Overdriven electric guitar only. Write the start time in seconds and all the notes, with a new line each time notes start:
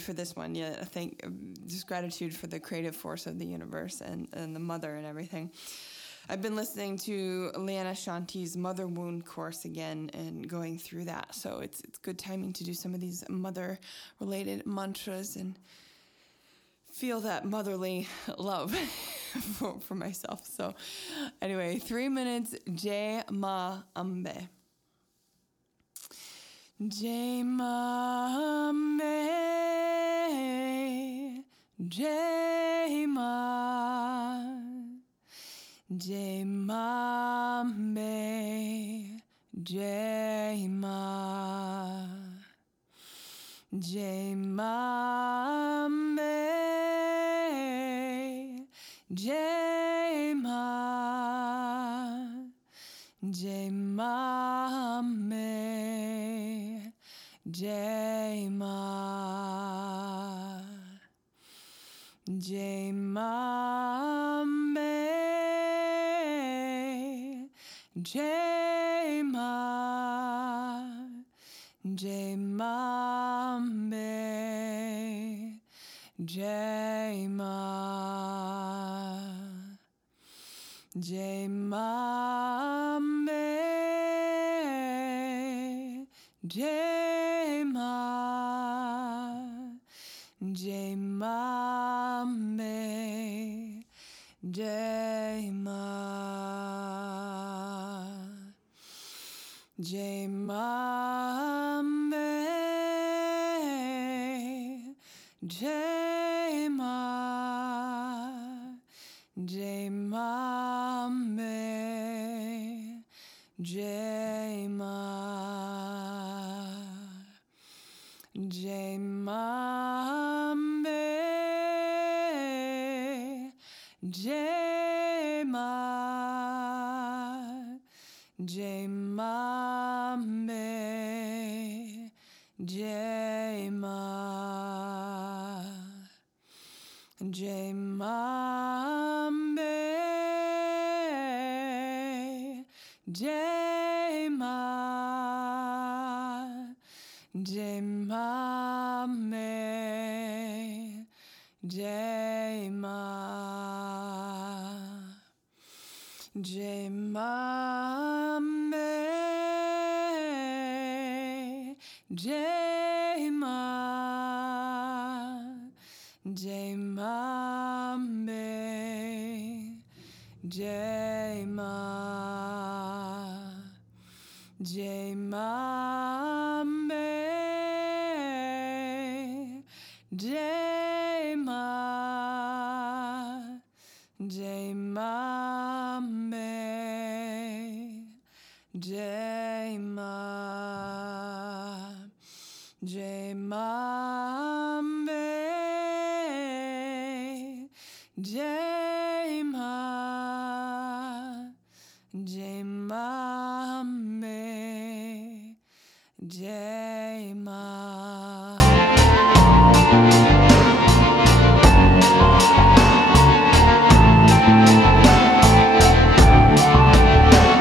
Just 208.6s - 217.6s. Already playing: F2 A3 F4
208.60 C4
208.98 A3
209.36 A#2
209.74 D4
210.11 F4
210.49 A#4
210.88 F4
211.26 D4
211.63 F#2
212.01 A#3
212.39 C#4
212.77 F#4
213.15 C#4
213.51 A#3
213.92 A2
214.29 C4
214.67 E4
215.05 A4
215.43 E4
215.81 C4
216.19 D2
216.56 D3
216.95 A3
217.33 F#4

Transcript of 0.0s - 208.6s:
for this one. Yeah, I think um, just gratitude for the creative force of the universe and, and the mother and everything. I've been listening to Leanna Shanti's Mother Wound course again and going through that. So it's it's good timing to do some of these mother related mantras and feel that motherly love for, for myself. So anyway, three minutes Jai Ma Ambe. Jema, Jema, Jema, Jema, Jema, Jema, Jema, Jai Ma, Jai Ma Me, Jai Ma, Jai Ma Me, Jai Ma, Jai Ma Me, Jai Jemame, Jema, Jemame, Jema, Jemame, Jema, Jema. Jema, Jema, me, Jema, Jema, me, Jema, Jema, me, Jema. Jemame, Jema, Jemame, Jema, Jemame, Jema.